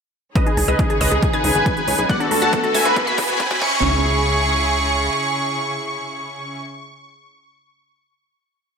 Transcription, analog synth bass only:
0.57 0.64 C#2 medium
0.68 0.75 C#2 medium
1.01 1.08 C#2 medium
1.12 1.18 C#2 medium
1.44 1.51 C#2 medium
1.55 1.62 G#1 medium
1.88 1.95 C#2 medium
1.99 2.05 B1 medium
2.31 2.38 D2 loud
2.42 2.49 D2 medium
2.75 2.81 D2 loud
2.86 2.92 D2 medium
3.18 3.25 E2 loud
3.29 3.36 E1 medium
3.62 5.10 C#2 medium

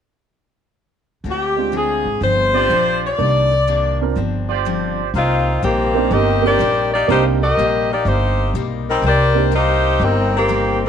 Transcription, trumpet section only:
2.55 3.16 F4 medium
2.55 3.16 G4 medium
2.55 3.16 C5 medium
2.55 3.16 D5 medium
4.49 5.11 F4 medium
4.49 5.11 G4 medium
4.49 5.11 C5 medium
4.49 5.11 D5 medium

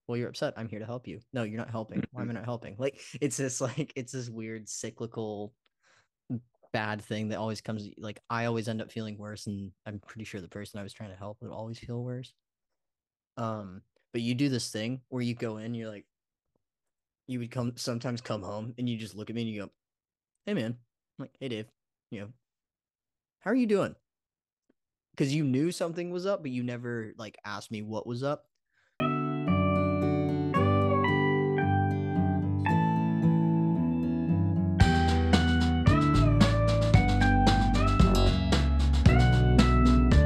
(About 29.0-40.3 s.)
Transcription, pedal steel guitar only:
29.00 29.48 E5 medium
29.48 30.23 D5 medium
30.54 30.90 D5 medium
30.90 31.03 C#5 medium
31.04 31.55 B5 medium
31.58 32.35 G5 medium
32.66 34.50 A5 medium
34.80 35.33 G5 medium
35.33 35.83 F#5 medium
35.86 36.30 E5 medium
36.30 36.40 D5 medium
36.40 36.90 D5 medium
36.95 37.19 F#5 medium
37.21 37.75 G5 medium
37.75 38.76 E5 medium
39.09 39.57 F#5 medium
39.59 40.13 E5 medium
40.12 40.26 D5 medium

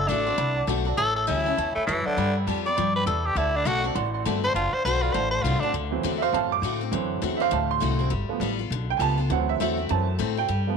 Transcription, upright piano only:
0.08 0.19 D5 medium
0.08 0.20 A5 medium
0.26 0.33 D5 medium
0.26 0.34 F#5 medium
0.26 0.34 C6 medium
0.37 0.49 D5 medium
0.37 0.49 F#5 medium
0.37 0.49 B5 loud
0.56 0.63 D5 medium
0.56 0.63 F#5 medium
0.56 0.64 A5 loud
0.67 0.79 D5 medium
0.67 0.79 F#5 medium
0.67 0.79 A5 loud
0.86 0.93 D5 medium
0.86 0.93 F#5 medium
0.86 0.93 A5 medium
0.97 1.09 C#5 loud
0.97 1.09 E5 medium
0.97 1.09 A5 loud
1.15 1.23 C#5 medium
1.15 1.23 E5 medium
1.15 1.23 A5 medium
1.28 1.39 E5 medium
1.28 1.39 A5 medium
1.46 1.53 C#5 medium
1.46 1.53 E5 medium
1.46 1.53 A5 loud
1.57 1.68 C#5 loud
1.57 1.68 E5 medium
1.57 1.68 A5 loud
1.75 1.82 C#5 medium
1.75 1.83 E5 medium
1.75 1.83 B5 medium
1.88 1.98 C#5 medium
1.88 1.98 E5 medium
1.88 1.99 A5 medium
2.06 2.13 C#5 medium
2.06 2.13 E5 medium
2.06 2.13 A5 medium
2.17 2.28 D5 loud
2.17 2.28 G5 medium
2.17 2.28 B5 loud
2.37 2.43 D5 medium
2.37 2.43 G5 medium
2.37 2.43 B5 medium
2.47 2.58 D5 medium
2.47 2.58 G5 medium
2.47 2.58 A5 medium
2.65 2.72 D5 medium
2.65 2.72 G5 medium
2.65 2.73 B5 medium
2.75 2.87 D5 loud
2.75 2.87 G5 medium
2.75 2.88 B5 loud
2.94 3.01 D5 medium
2.94 3.02 G5 medium
2.94 3.02 B5 medium
3.07 3.17 D5 medium
3.07 3.18 G5 medium
3.07 3.18 B5 medium
3.24 3.31 D5 medium
3.24 3.31 G5 medium
3.24 3.32 A5 medium
3.37 3.47 D5 loud
3.37 3.47 F#5 medium
3.37 3.48 A5 loud
3.54 3.61 D5 medium
3.54 3.61 F#5 medium
3.54 3.62 B5 medium
3.67 3.77 A5 medium
3.85 3.91 D5 medium
3.85 3.91 F#5 medium
3.85 3.92 A5 medium
3.95 4.06 D5 loud
3.95 4.06 F#5 loud
3.95 4.06 C6 loud
4.14 4.21 D5 medium
4.14 4.21 F#5 medium
4.14 4.21 C6 loud
4.25 4.36 D5 medium
4.25 4.36 F#5 medium
4.25 4.36 A5 medium
4.44 4.51 F#5 medium
4.44 4.51 A5 medium
4.55 4.66 D5 loud
4.55 4.66 F#5 loud
4.55 4.66 A5 loud
4.73 4.80 D5 medium
4.73 4.80 F#5 medium
4.73 4.80 C6 medium
4.85 4.96 F#5 medium
4.85 4.96 A5 medium
5.02 5.10 D5 medium
5.02 5.10 F#5 medium
5.02 5.10 B5 medium
5.14 5.25 D5 medium
5.14 5.25 F#5 medium
5.14 5.26 A5 loud
5.33 5.40 A5 medium
5.44 5.55 D5 medium
5.44 5.55 F#5 medium
5.44 5.55 C6 medium
5.62 5.69 D5 medium
5.62 5.70 F#5 medium
5.62 5.70 A5 medium
5.91 6.09 E3 medium
5.91 6.10 F#3 medium
5.91 6.10 C4 medium
6.18 6.20 E5 medium
6.22 6.33 C5 medium
6.22 6.32 F5 loud
6.33 6.50 E3 soft
6.33 6.50 F#3 soft
6.33 6.50 C4 medium
6.33 6.50 F5 medium
6.33 6.51 A5 medium
6.52 6.81 D6 medium
6.91 8.07 E3 medium
6.91 8.07 F#3 medium
6.91 8.08 C4 medium
7.37 7.52 C5 medium
7.37 7.39 E5 medium
7.42 7.51 F5 loud
7.53 7.69 F5 medium
7.53 7.70 A5 medium
7.71 8.00 C6 loud
8.29 8.47 F3 medium
8.29 8.48 A3 medium
8.29 8.48 B3 medium
8.90 9.01 G5 loud
8.97 9.17 F3 soft
8.97 9.17 A3 soft
8.97 9.17 B3 medium
8.97 9.00 G#5 medium
9.02 9.30 A5 loud
9.30 9.76 E3 medium
9.30 9.76 F#3 medium
9.30 9.76 C4 medium
9.30 9.49 F#5 medium
9.49 9.59 E5 medium
9.61 9.89 E5 medium
9.89 10.06 E3 medium
9.89 10.06 F#3 soft
9.89 10.06 C4 medium
9.89 10.37 A5 medium
10.38 10.77 G5 loud
10.67 10.77 F3 medium
10.67 10.77 A3 medium
10.67 10.77 B3 medium

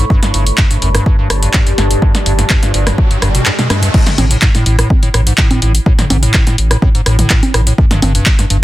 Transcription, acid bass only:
0.10 0.21 G2 loud
0.23 0.32 G2 medium
0.34 0.45 G2 medium
0.58 0.65 G2 medium
0.71 0.77 G2 medium
0.82 0.89 F#2 medium
0.95 1.04 G2 loud
1.06 1.17 G2 medium
1.19 1.28 G2 medium
1.43 1.49 G2 medium
1.54 1.61 G2 medium
1.67 1.73 F#2 medium
1.78 1.89 G2 loud
1.91 2.00 G2 medium
2.02 2.13 G2 medium
2.26 2.33 G2 medium
2.39 2.45 G2 medium
2.50 2.57 F#2 medium
2.63 2.72 G2 loud
2.74 2.85 G2 medium
2.87 2.96 G2 medium
3.11 3.17 G2 medium
3.22 3.29 G2 medium
3.35 3.44 B2 medium
3.46 3.50 G2 medium
3.59 3.68 B2 medium
3.70 3.81 G2 medium
3.83 3.89 G2 loud
3.94 4.05 A2 medium
4.18 4.25 A2 medium
4.31 4.37 A2 medium
4.42 4.49 G#2 medium
4.55 4.64 A2 loud
4.66 4.77 A2 medium
4.79 4.88 A2 medium
5.03 5.09 A2 medium
5.14 5.21 A2 medium
5.27 5.33 G#2 medium
5.38 5.49 A2 loud
5.51 5.60 A2 medium
5.62 5.73 A2 medium
5.86 5.93 A2 medium
5.98 6.05 A2 medium
6.10 6.17 G#2 medium
6.23 6.32 A2 loud
6.47 6.56 A2 medium
6.71 6.77 A2 medium
6.82 6.89 A2 medium
6.95 7.01 G#2 medium
7.06 7.17 A2 loud
7.19 7.28 A2 medium
7.30 7.41 A2 medium
7.54 7.61 A2 medium
7.67 7.73 A2 medium
7.78 7.85 F#2 medium
7.91 8.00 G2 loud
8.02 8.13 G2 medium
8.15 8.24 G2 medium
8.39 8.45 G2 medium
8.50 8.57 G2 medium

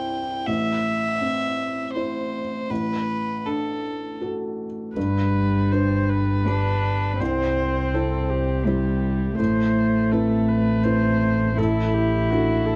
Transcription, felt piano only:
0.00 0.45 C2 soft
0.00 0.19 C4 soft
0.00 0.44 E4 soft
0.00 0.44 C5 soft
0.47 2.66 A1 soft
1.21 2.40 C4 soft
1.95 2.66 E4 soft
1.95 2.67 C5 soft
2.70 4.92 A1 soft
3.46 4.66 D4 soft
4.21 4.92 F#4 soft
4.21 4.93 A4 soft
4.97 5.69 G2 soft
5.72 6.43 D4 soft
5.72 6.43 G4 soft
5.72 6.43 B4 soft
6.46 7.16 D4 soft
6.46 7.16 G4 soft
6.46 7.17 B4 soft
7.21 7.91 C2 soft
7.94 8.62 C4 soft
7.94 8.63 E4 soft
7.94 8.63 C5 soft
8.67 9.35 C4 soft
8.67 9.35 E4 soft
8.67 9.35 C5 soft
9.39 10.10 A2 soft
10.12 10.80 C4 soft
10.12 10.80 E4 soft
10.12 10.80 B4 soft
10.85 11.54 C4 soft
10.85 11.54 E4 soft
10.85 11.54 B4 soft
11.58 12.28 A2 medium
12.31 12.76 D4 soft
12.31 12.76 F#4 soft
12.31 12.76 A4 soft

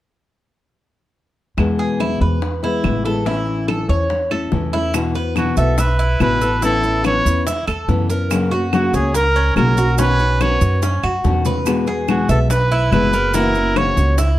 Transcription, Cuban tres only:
1.79 1.99 G#4 medium
2.00 2.20 E4 medium
2.21 2.62 B4 medium
2.64 3.04 E4 medium
3.05 3.26 A4 medium
3.27 3.67 E4 medium
3.68 3.89 A4 medium
3.89 4.30 C#5 medium
4.31 4.72 A4 medium
4.73 4.94 E4 medium
5.15 5.56 B4 medium
5.57 5.77 E5 medium
5.78 5.99 E5 medium
5.99 6.40 E4 medium
6.41 6.62 A4 medium
6.62 7.03 E4 medium
7.04 7.45 B4 medium
7.47 7.67 E4 medium
7.67 8.08 A4 medium
8.10 8.50 A#4 medium
8.51 8.92 F#4 medium
8.94 9.14 C#5 medium
9.15 9.35 A#4 medium
9.36 9.77 C#4 medium
9.78 9.98 F#4 medium
9.98 10.39 C#4 medium
10.41 10.81 B4 medium
10.83 11.03 C#4 medium
11.04 11.44 F#4 medium
11.46 11.87 B4 medium
11.87 12.28 G#4 medium
12.29 12.50 E5 medium
12.50 12.71 B4 medium
12.72 13.12 E4 medium
13.14 13.34 A#4 medium
13.34 13.75 E4 medium
13.77 14.17 C#5 medium
14.18 14.38 E4 medium

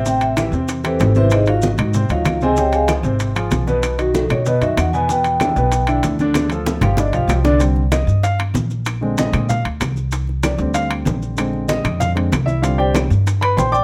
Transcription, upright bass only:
0.00 0.47 A1 medium
0.52 0.96 E2 medium
1.00 1.73 G#1 loud
1.78 2.07 G#2 loud
2.09 2.24 D2 medium
2.25 2.98 C#2 medium
3.03 3.48 G#1 medium
3.51 4.24 B1 medium
4.30 4.60 B2 medium
4.61 4.76 F#2 medium
4.77 5.51 E2 medium
5.56 6.00 B1 loud
6.03 6.77 D2 medium
6.81 7.11 G1 loud
7.12 7.27 B1 medium
7.28 8.02 C2 medium
8.07 8.51 G2 medium
8.54 9.28 A#1 medium
9.33 9.63 A#2 loud
9.65 9.80 D2 medium
9.80 10.54 C2 medium
10.58 11.03 D2 loud
11.05 11.79 A#1 medium
11.84 12.29 F2 loud
12.32 13.05 C2 medium
13.10 13.54 G2 medium
13.57 13.83 A#1 medium

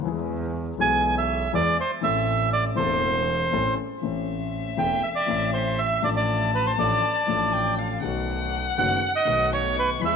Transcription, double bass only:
0.05 0.76 E2 medium
0.79 1.50 B1 medium
1.54 1.74 E2 medium
2.03 2.74 A1 medium
2.77 3.50 E1 medium
3.53 3.75 A1 medium
4.04 4.75 A1 medium
4.79 5.00 E1 medium
5.29 6.00 A1 medium
6.04 6.75 A1 medium
6.79 7.00 A1 medium
7.29 8.00 A1 medium
8.03 8.74 B1 medium
8.78 8.98 F#1 medium
9.27 9.98 B1 medium
10.02 10.15 E2 medium

